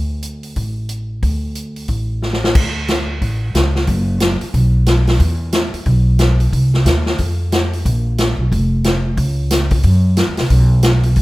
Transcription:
0.00 0.53 D2 medium
0.23 closed hi-hat medium
0.43 open hi-hat soft
0.56 1.19 A1 medium
0.56 kick soft
0.56 open hi-hat soft
0.89 closed hi-hat soft
1.23 1.86 D2 medium
1.23 kick soft
1.23 open hi-hat soft
1.55 closed hi-hat soft
1.76 open hi-hat soft
1.88 2.52 A1 medium
1.88 kick soft
1.88 open hi-hat soft
2.22 snare soft
2.33 snare medium
2.44 snare medium
2.55 3.18 D2 medium
2.55 kick medium
2.55 crash medium
2.88 snare medium
2.88 closed hi-hat medium
3.22 3.52 A1 medium
3.22 kick soft
3.22 open hi-hat soft
3.54 3.85 C#2 medium
3.54 snare medium
3.54 closed hi-hat medium
3.75 snare soft
3.87 4.38 F#1 medium
3.87 kick soft
3.87 open hi-hat soft
4.20 snare medium
4.20 closed hi-hat medium
4.41 muted upright bass stroke soft
4.41 open hi-hat soft
4.54 5.17 B1 medium
4.54 kick soft
4.54 open hi-hat soft
4.86 snare medium
4.86 closed hi-hat medium
5.07 snare medium
5.07 open hi-hat soft
5.20 5.70 E2 loud
5.20 kick soft
5.20 open hi-hat soft
5.52 snare medium
5.52 closed hi-hat medium
5.73 muted upright bass stroke soft
5.73 open hi-hat soft
5.86 6.49 B1 medium
5.86 kick soft
5.86 open hi-hat soft
6.19 snare medium
6.19 closed hi-hat medium
6.40 open hi-hat soft
6.53 6.84 C2 medium
6.53 kick soft
6.53 open hi-hat medium
6.74 snare soft
6.85 7.16 D#2 medium
6.85 snare medium
6.85 closed hi-hat medium
7.06 snare medium
7.18 7.82 F2 medium
7.18 kick soft
7.18 open hi-hat soft
7.52 snare medium
7.52 closed hi-hat medium
7.73 open hi-hat soft
7.86 8.35 A#1 medium
7.86 kick soft
7.86 open hi-hat medium
8.18 snare medium
8.18 closed hi-hat medium
8.38 8.50 B1 medium
8.52 9.15 F1 medium
8.52 kick soft
8.52 open hi-hat soft
8.84 snare medium
8.84 closed hi-hat medium
9.17 9.80 C#2 loud
9.17 kick soft
9.17 open hi-hat soft
9.51 snare medium
9.51 closed hi-hat medium
9.71 kick medium
9.71 open hi-hat soft
9.83 10.25 F#2 medium
9.83 kick soft
9.83 open hi-hat medium
10.17 snare medium
10.17 closed hi-hat medium
10.28 10.38 E2 medium
10.37 10.49 C2 medium
10.37 snare medium
10.37 open hi-hat soft
10.50 11.13 B1 medium
10.50 kick soft
10.50 open hi-hat medium
10.83 snare medium
10.83 closed hi-hat medium
11.03 open hi-hat soft
11.16 11.21 F#1 medium
11.16 kick soft
11.16 open hi-hat soft

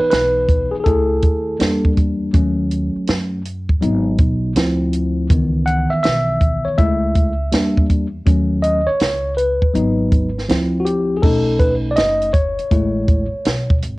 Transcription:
0.00 0.82 E3 medium
0.00 0.82 B3 soft
0.00 0.82 D#4 medium
0.10 0.70 B1 medium
0.10 0.74 B4 loud
0.10 snare loud
0.10 closed hi-hat medium
0.49 kick loud
0.49 closed hi-hat medium
0.71 0.75 G#4 medium
0.71 muted upright bass stroke soft
0.80 0.84 G#4 medium
0.80 1.92 A4 medium
0.85 1.21 C#2 loud
0.85 1.56 A3 medium
0.85 1.56 E4 medium
0.85 1.56 G#4 medium
0.85 kick medium
0.85 closed hi-hat medium
1.22 1.58 D#2 medium
1.22 kick medium
1.22 closed hi-hat medium
1.59 2.31 E2 medium
1.59 2.30 G3 medium
1.59 2.30 A#3 soft
1.59 2.31 D4 medium
1.59 snare loud
1.59 closed hi-hat loud
1.85 kick medium
1.97 kick loud
1.97 closed hi-hat medium
2.33 2.93 D#2 loud
2.33 3.41 F#3 medium
2.33 3.41 A3 soft
2.33 3.41 C#4 medium
2.33 kick loud
2.33 closed hi-hat medium
2.71 closed hi-hat medium
2.96 muted upright bass stroke soft
3.07 3.79 F#2 medium
3.07 snare loud
3.07 closed hi-hat medium
3.45 closed hi-hat medium
3.69 kick medium
3.81 4.17 G#1 loud
3.81 4.52 F#3 medium
3.81 4.52 B3 medium
3.81 4.53 D#4 medium
3.81 closed hi-hat medium
4.18 4.54 B1 medium
4.18 kick loud
4.18 closed hi-hat medium
4.56 5.27 D2 loud
4.56 5.26 F3 medium
4.56 5.27 C4 medium
4.56 5.27 E4 medium
4.56 snare loud
4.56 closed hi-hat loud
4.93 closed hi-hat medium
5.29 5.89 C#2 loud
5.29 6.75 D#3 medium
5.29 6.74 E3 medium
5.29 6.74 B3 soft
5.29 kick loud
5.29 closed hi-hat loud
5.66 5.92 F#5 loud
5.66 closed hi-hat medium
5.90 6.02 E5 medium
5.90 muted upright bass stroke soft
6.03 6.63 B1 medium
6.03 6.67 E5 loud
6.03 snare loud
6.03 closed hi-hat medium
6.41 kick loud
6.41 closed hi-hat medium
6.65 6.78 C#5 medium
6.65 muted upright bass stroke soft
6.78 7.49 C#2 loud
6.78 7.32 G#3 medium
6.78 7.32 A3 medium
6.78 7.32 E4 medium
6.78 7.85 E5 medium
6.78 kick medium
6.78 closed hi-hat medium
7.15 kick medium
7.15 closed hi-hat medium
7.52 8.23 E2 medium
7.52 8.06 G3 medium
7.52 8.06 A#3 medium
7.52 8.07 D4 medium
7.52 snare loud
7.52 closed hi-hat loud
7.77 kick loud
7.90 kick medium
7.90 closed hi-hat medium
8.26 8.85 D#2 medium
8.26 8.80 F#3 medium
8.26 8.80 A3 soft
8.26 8.81 C#4 medium
8.26 kick loud
8.26 closed hi-hat loud
8.63 8.88 D#5 medium
8.63 closed hi-hat medium
8.87 9.34 C#5 loud
8.87 muted upright bass stroke soft
9.00 9.59 C#2 medium
9.00 snare loud
9.00 closed hi-hat medium
9.37 10.44 B4 medium
9.37 closed hi-hat medium
9.62 muted upright bass stroke soft
9.62 kick medium
9.74 10.45 G#1 loud
9.74 10.28 F#3 medium
9.74 10.28 B3 soft
9.74 10.29 D#4 medium
9.74 closed hi-hat medium
10.12 kick medium
10.12 closed hi-hat medium
10.38 snare soft
10.48 11.20 D2 medium
10.48 11.19 F3 medium
10.48 11.19 C4 medium
10.48 11.19 E4 medium
10.48 snare loud
10.48 closed hi-hat loud
10.80 10.85 F#4 medium
10.85 11.15 G4 medium
10.85 closed hi-hat medium
11.17 11.22 G#4 medium
11.22 11.93 B1 medium
11.22 12.30 A3 medium
11.22 12.30 C#4 medium
11.22 12.31 D#4 medium
11.22 11.61 A4 medium
11.22 kick loud
11.22 crash medium
11.59 11.74 B4 medium
11.59 kick medium
11.59 closed hi-hat medium
11.91 11.96 D5 medium
11.96 12.56 F#1 medium
11.96 12.31 D#5 loud
11.96 snare loud
11.96 closed hi-hat medium
12.22 closed hi-hat soft
12.33 13.78 C#5 medium
12.33 kick loud
12.33 closed hi-hat medium
12.58 muted upright bass stroke soft
12.58 closed hi-hat soft
12.71 13.29 A1 loud
12.71 13.25 G#3 medium
12.71 13.25 A3 medium
12.71 13.25 E4 medium
12.71 kick medium
12.71 closed hi-hat medium
13.08 kick loud
13.08 closed hi-hat medium
13.33 muted upright bass stroke soft
13.45 13.80 B1 medium
13.45 snare loud
13.45 closed hi-hat loud
13.70 kick loud
13.82 13.98 G#1 medium
13.82 closed hi-hat medium

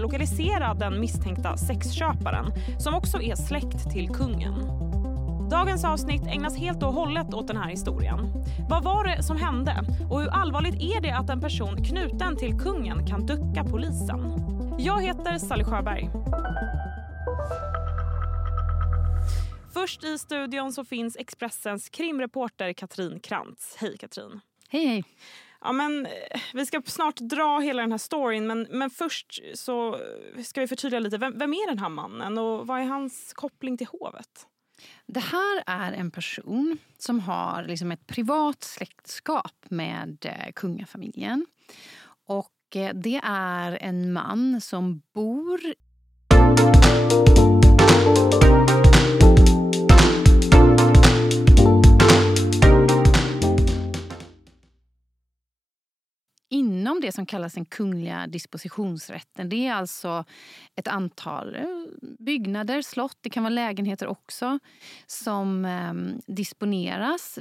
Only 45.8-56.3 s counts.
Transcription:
46.31 47.34 A#2 medium
46.31 46.51 A#3 medium
46.31 47.34 C4 medium
46.31 46.52 D4 medium
46.31 46.83 D4 medium
46.31 46.52 F4 medium
46.31 46.83 F4 medium
46.31 46.52 A4 loud
46.31 46.84 A4 medium
46.31 kick medium
46.31 closed hi-hat medium
46.57 46.78 A#3 medium
46.57 46.78 D4 medium
46.57 46.78 F4 medium
46.57 46.78 A4 medium
46.57 closed hi-hat medium
46.74 kick medium
46.74 closed hi-hat soft
46.83 47.09 A4 medium
46.83 47.09 D5 medium
46.83 snare medium
46.83 clap medium
46.83 closed hi-hat medium
47.10 47.26 F4 medium
47.10 47.26 A#4 medium
47.10 closed hi-hat medium
47.27 47.36 D4 medium
47.27 47.37 A4 medium
47.27 kick medium
47.27 closed hi-hat soft
47.36 48.39 G2 medium
47.36 48.39 A#3 medium
47.36 47.62 D4 medium
47.36 47.63 F4 medium
47.36 47.62 A4 medium
47.36 closed hi-hat medium
47.63 47.79 D4 soft
47.63 47.79 A4 medium
47.63 kick medium
47.63 closed hi-hat medium
47.78 47.96 A#3 medium
47.78 47.89 D4 soft
47.78 47.96 F4 medium
47.78 47.96 G4 medium
47.78 47.89 G4 medium
47.78 47.96 A4 medium
47.78 snare medium
47.78 closed hi-hat soft
47.89 48.05 F4 medium
47.89 48.05 A#4 medium
47.89 snare loud
47.89 clap medium
47.89 closed hi-hat medium
48.06 48.15 D4 medium
48.06 48.15 A4 medium
48.16 48.31 G4 medium
48.16 48.31 C5 medium
48.16 closed hi-hat medium
48.32 48.57 A4 medium
48.32 48.57 D5 medium
48.32 closed hi-hat medium
48.41 49.21 C3 medium
48.41 48.62 C4 medium
48.41 49.21 D4 medium
48.41 48.62 D#4 medium
48.41 49.20 D#4 medium
48.41 48.62 G4 medium
48.41 49.20 G4 medium
48.41 48.62 A#4 loud
48.41 49.21 A#4 medium
48.41 kick loud
48.41 closed hi-hat medium
48.68 48.88 C4 medium
48.68 48.88 D#4 medium
48.68 48.88 G4 medium
48.68 48.89 A#4 medium
48.68 closed hi-hat medium
48.84 kick medium
48.84 closed hi-hat soft
48.94 snare loud
48.94 clap medium
48.94 closed hi-hat medium
49.20 50.49 F3 medium
49.20 50.49 C4 medium
49.20 50.50 D#4 medium
49.20 50.50 G4 medium
49.20 50.50 A4 medium
49.20 kick medium
49.20 closed hi-hat medium
49.37 kick medium
49.37 closed hi-hat soft
49.46 closed hi-hat medium
49.73 closed hi-hat medium
49.89 50.07 C4 medium
49.89 50.07 D#4 medium
49.89 50.07 F4 medium
49.89 50.07 A4 medium
49.89 kick medium
49.89 snare medium
49.89 closed hi-hat soft
49.99 snare loud
49.99 clap medium
49.99 closed hi-hat medium
50.26 kick medium
50.26 closed hi-hat medium
50.42 closed hi-hat medium
50.51 51.55 A#2 medium
50.51 50.73 A#3 medium
50.51 51.55 C4 medium
50.51 50.73 D4 medium
50.51 51.55 D4 medium
50.51 50.73 F4 medium
50.51 51.56 F4 medium
50.51 50.73 A4 loud
50.51 51.56 A4 medium
50.51 kick loud
50.51 closed hi-hat medium
50.78 50.99 A#3 medium
50.78 50.99 D4 medium
50.78 50.99 F4 medium
50.78 50.99 A4 medium
50.78 closed hi-hat medium
50.95 kick medium
50.95 closed hi-hat medium
51.04 snare loud
51.04 clap medium
51.04 closed hi-hat medium
51.31 closed hi-hat medium
51.47 kick medium
51.47 closed hi-hat soft
51.57 52.60 G2 medium
51.57 52.60 A#3 medium
51.57 52.61 D4 medium
51.57 52.61 F4 medium
51.57 51.66 G4 medium
51.57 closed hi-hat medium
51.66 52.65 A4 medium
51.84 kick medium
51.84 closed hi-hat medium
51.99 52.17 A#3 medium
51.99 52.17 F4 medium
51.99 52.17 G4 medium
51.99 52.17 A4 medium
51.99 snare medium
51.99 closed hi-hat soft
52.10 snare loud
52.10 clap medium
52.10 closed hi-hat medium
52.36 closed hi-hat medium
52.53 closed hi-hat medium
52.62 53.42 C3 medium
52.62 53.42 A#3 medium
52.62 52.83 C4 medium
52.62 53.42 D4 medium
52.62 52.83 D#4 medium
52.62 53.42 D#4 medium
52.62 52.83 G4 medium
52.62 53.42 G4 medium
52.62 52.83 A#4 loud
52.62 kick medium
52.62 closed hi-hat medium
52.88 53.09 C4 medium
52.88 53.09 D#4 medium
52.88 53.09 G4 medium
52.88 53.09 A#4 medium
52.88 closed hi-hat medium
53.05 kick medium
53.05 closed hi-hat soft
53.15 snare loud
53.15 clap medium
53.15 closed hi-hat medium
53.41 54.70 F2 medium
53.41 54.70 A3 medium
53.41 54.71 C4 medium
53.41 54.71 D#4 medium
53.41 54.71 G4 medium
53.41 closed hi-hat medium
53.58 kick medium
53.58 closed hi-hat soft
53.67 snare soft
53.67 closed hi-hat medium
53.94 snare medium
53.94 closed hi-hat medium
54.10 54.27 C4 medium
54.10 54.27 D#4 medium
54.10 54.27 F4 medium
54.10 54.28 A4 medium
54.10 snare medium
54.10 closed hi-hat soft
54.20 snare medium
54.20 closed hi-hat medium
54.47 snare medium
54.47 closed hi-hat medium
54.63 snare medium
54.63 closed hi-hat medium

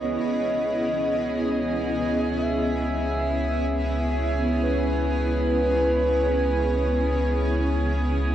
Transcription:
0.00 0.18 C#2 medium
0.00 0.25 B3 medium
0.00 8.35 B3 medium
0.00 8.35 C#4 medium
0.00 8.35 E4 medium
0.00 8.35 G#4 medium
0.00 8.35 C#5 medium
0.00 2.44 D#5 loud
0.00 0.26 B6 medium
0.23 8.35 C#2 medium
0.23 8.35 G#4 medium
0.23 8.35 G#5 medium
2.42 4.60 E5 loud
4.63 7.85 B4 loud

